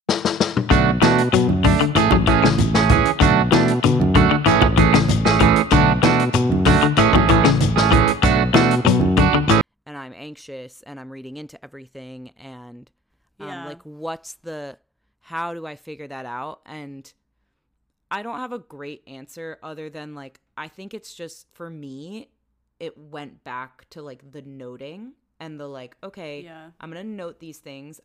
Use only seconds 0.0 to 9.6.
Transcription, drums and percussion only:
0.09 snare
0.25 snare
0.40 snare
0.57 mid tom
0.71 kick, closed hi-hat, shekere
1.02 snare, closed hi-hat, high conga, claves, shekere
1.18 closed hi-hat
1.33 closed hi-hat, high conga, claves, shekere
1.49 high conga
1.64 kick, open hi-hat, low conga, shekere
1.80 closed hi-hat
1.95 closed hi-hat, claves, shekere
2.11 kick, high conga
2.27 kick, closed hi-hat, shekere
2.43 snare, claves
2.58 closed hi-hat, high conga, shekere
2.74 snare
2.89 kick, closed hi-hat, high conga, low conga, claves, shekere
3.05 closed hi-hat
3.21 kick, closed hi-hat, high conga, low conga, shekere
3.52 snare, closed hi-hat, high conga, claves, shekere
3.68 closed hi-hat
3.83 closed hi-hat, high conga, claves, shekere
4.01 high conga
4.15 kick, closed hi-hat, low conga, shekere
4.46 closed hi-hat, high conga, claves, shekere
4.62 kick, high conga
4.77 kick, closed hi-hat, low conga, shekere
4.94 snare, closed hi-hat, claves
5.08 closed hi-hat, high conga, shekere
5.25 snare
5.40 kick, closed hi-hat, low conga, claves, shekere
5.56 closed hi-hat
5.71 kick, closed hi-hat, high conga, low conga, shekere
6.03 snare, closed hi-hat, high conga, claves, shekere
6.20 closed hi-hat
6.34 closed hi-hat, high conga, claves, shekere
6.52 high conga
6.65 kick, snare, open hi-hat, low conga, shekere
6.82 closed hi-hat
6.97 closed hi-hat, high conga, claves, shekere
7.13 kick, high conga
7.29 kick, closed hi-hat, low conga, shekere
7.44 snare, claves
7.60 closed hi-hat, high conga, shekere
7.77 snare
7.91 kick, closed hi-hat, low conga, claves, shekere
8.08 closed hi-hat
8.23 kick, closed hi-hat, shekere
8.54 snare, closed hi-hat, high conga, claves, shekere
8.71 closed hi-hat
8.85 closed hi-hat, claves, shekere
9.01 high conga
9.17 kick, closed hi-hat, low conga, shekere
9.34 high conga
9.48 closed hi-hat, claves, shekere

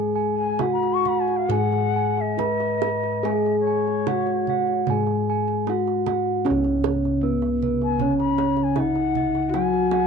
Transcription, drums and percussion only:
0.59 kendang high, kendang low
0.83 kendang slap
1.05 kendang low
1.28 kendang slap
1.50 kendang low
1.72 kendang slap
2.17 kendang slap
2.39 kendang high, kendang low
2.60 kendang slap
2.82 kendang high
3.03 kendang slap
3.25 kendang high
3.46 kendang slap
3.87 kendang slap
4.07 kendang high, kendang low
4.27 kendang slap
4.47 kendang low
4.67 kendang slap
4.87 kendang low
5.07 kendang slap
5.48 kendang slap
5.67 kendang high
5.88 kendang slap
6.06 kendang high, kendang low
6.46 kendang high
6.64 kendang slap
6.84 kendang high
7.05 kendang slap
7.42 kendang slap
7.62 kendang low
7.82 kendang slap
8.00 kendang low
8.20 kendang slap
8.38 kendang high
8.57 kendang slap
8.76 kendang high, kendang low
8.95 kendang slap
9.15 kendang low
9.35 kendang slap
9.54 kendang high
9.74 kendang slap
9.91 kendang high

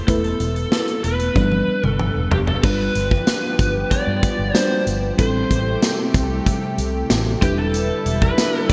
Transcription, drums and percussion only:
0.08 kick, closed hi-hat
0.24 closed hi-hat
0.40 closed hi-hat
0.56 closed hi-hat
0.72 snare
0.88 closed hi-hat
1.04 closed hi-hat
1.20 closed hi-hat
1.36 kick, high tom
1.52 high tom
1.84 mid tom
1.99 mid tom
2.31 floor tom
2.47 floor tom
2.63 kick, crash, tambourine
2.95 closed hi-hat
3.11 kick
3.27 snare, closed hi-hat, tambourine
3.59 kick, closed hi-hat, tambourine
3.91 kick, closed hi-hat, tambourine
4.23 kick, closed hi-hat, tambourine
4.55 snare, closed hi-hat, tambourine
4.87 closed hi-hat, tambourine
5.19 kick, closed hi-hat, tambourine
5.51 kick, closed hi-hat
5.82 snare, closed hi-hat, tambourine
6.14 kick, closed hi-hat, tambourine
6.46 kick, closed hi-hat, tambourine
6.78 closed hi-hat, tambourine
7.10 snare, closed hi-hat, tambourine
7.42 kick, closed hi-hat, tambourine
7.74 closed hi-hat, tambourine
8.06 closed hi-hat
8.22 kick
8.38 snare, closed hi-hat, tambourine
8.69 kick, tambourine

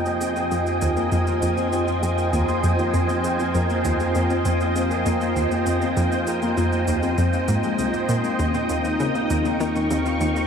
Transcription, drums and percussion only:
0.06 shaker
0.21 low bongo, shaker
0.36 shaker
0.51 shaker
0.66 shaker
0.81 shaker
0.97 low bongo, shaker
1.12 shaker
1.27 shaker
1.42 shaker
1.57 shaker
1.73 low bongo, shaker
1.88 shaker
2.03 shaker
2.18 shaker
2.33 shaker
2.48 low bongo, shaker
2.64 shaker
2.79 shaker
2.94 shaker
3.09 shaker
3.24 low bongo, shaker
3.39 shaker
3.54 shaker
3.70 shaker
3.85 shaker
4.00 low bongo, shaker
4.15 shaker
4.30 shaker
4.45 shaker
4.61 shaker
4.76 low bongo, shaker
4.91 shaker
5.06 shaker
5.21 shaker
5.36 shaker
5.51 low bongo, shaker
5.66 shaker
5.82 shaker
5.97 shaker
6.12 shaker
6.27 low bongo, shaker
6.42 shaker
6.57 shaker
6.72 shaker
6.87 shaker
7.03 low bongo, shaker
7.18 shaker
7.33 shaker
7.48 shaker
7.63 shaker
7.79 low bongo, shaker
7.94 shaker
8.09 shaker
8.24 shaker
8.39 low bongo, shaker
8.54 shaker
8.69 shaker
8.85 shaker
9.00 shaker
9.15 low bongo, shaker
9.30 shaker
9.45 shaker
9.60 shaker
9.76 shaker
9.91 low bongo, shaker
10.06 shaker
10.21 shaker
10.36 shaker

